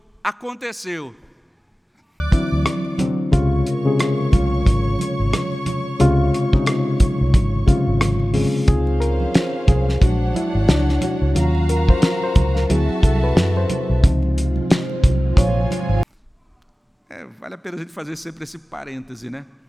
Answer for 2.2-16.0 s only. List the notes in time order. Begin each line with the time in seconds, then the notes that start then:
Already playing: D5 D6 F#6
2.31 D3 E3 C4 E4, kick, closed hi-hat, high conga
2.39 F#3
2.52 D2
2.66 cross-stick, closed hi-hat, muted conga, high conga
2.85 muted conga
2.98 D3 F#3 C4 D4, closed hi-hat, high conga, low conga
3.32 C#2 C3 C#3 G#3 F4 C#5 C#6, kick, closed hi-hat, low conga
3.67 A#4, closed hi-hat
3.85 C3 C#3 G#3 G#4
4.00 cross-stick, closed hi-hat
4.18 muted conga
4.32 C2 G#3 C#4 F4, kick, closed hi-hat, high conga
4.66 G#1, kick, closed hi-hat, high conga
4.84 muted conga
4.99 closed hi-hat, high conga
5.20 G#1
5.33 cross-stick, closed hi-hat, muted conga, high conga
5.52 muted conga
5.66 closed hi-hat, high conga, low conga
5.99 C#2 C3 C#3 G#3 F4, closed hi-hat, low conga
6.34 F4, closed hi-hat
6.53 C3 C#3 G#3 D#4, kick
6.66 cross-stick, closed hi-hat
7.00 muted fingered electric bass stroke, kick, closed hi-hat, high conga, low conga
7.21 C2
7.34 G#1, kick, closed hi-hat, high conga
7.67 C3 C#3 G#3 F4, kick, closed hi-hat, high conga
7.87 G#1
8.01 cross-stick, closed hi-hat, high conga
8.20 muted conga
8.33 C#3 G#3 C4 G#4, open hi-hat, high conga, low conga
8.68 C#2 C4 C#4 D#4 F4 G#4 C5 F5, kick, closed hi-hat, muted conga, low conga
8.87 muted conga
9.00 A#4, closed hi-hat
9.20 high conga
9.34 C5, snare, closed hi-hat
9.67 C2 G#4, kick, closed hi-hat, high conga, low conga
9.89 snare
10.01 A#1 G#3 D4 F#4 C#5 F#5, kick, closed hi-hat, muted conga, high conga
10.34 E4, closed hi-hat, high conga
10.55 G#1
10.68 C#2 D4, snare, closed hi-hat, muted conga, high conga
10.87 snare, muted conga
11.01 F#4 C#5, closed hi-hat, high conga, low conga
11.22 C#2
11.35 D#2 F#3 C#4 F4 F#4 F5 A#5, closed hi-hat, muted conga, low conga
11.55 muted conga
11.69 A#4, closed hi-hat
11.88 C5, kick, high conga
12.02 A#4, snare, closed hi-hat
12.22 C5, muted conga
12.36 C#2, kick, closed hi-hat, high conga, low conga
12.56 A#4, snare
12.70 D2 F#3 C4 E4 F#4 G#4 E5 A5, closed hi-hat, muted conga, high conga
12.89 muted fingered electric bass stroke, muted conga
13.03 C2 A4, kick, closed hi-hat, high conga
13.24 B4
13.36 F#2, snare, closed hi-hat, high conga
13.56 C5, muted conga
13.70 closed hi-hat, high conga, low conga
13.90 B1
14.03 C#2 C3 F3 G#3 C4 D#4 F4, kick, closed hi-hat, muted conga, low conga
14.22 muted conga
14.38 closed hi-hat
14.56 high conga
14.70 C5, snare, closed hi-hat, muted conga
14.89 muted conga
15.04 C2, kick, closed hi-hat, high conga, low conga
15.36 A#1 F4 C#5 F5 G#5, kick, closed hi-hat, high conga
15.61 G#5
15.71 closed hi-hat, high conga
15.89 G#1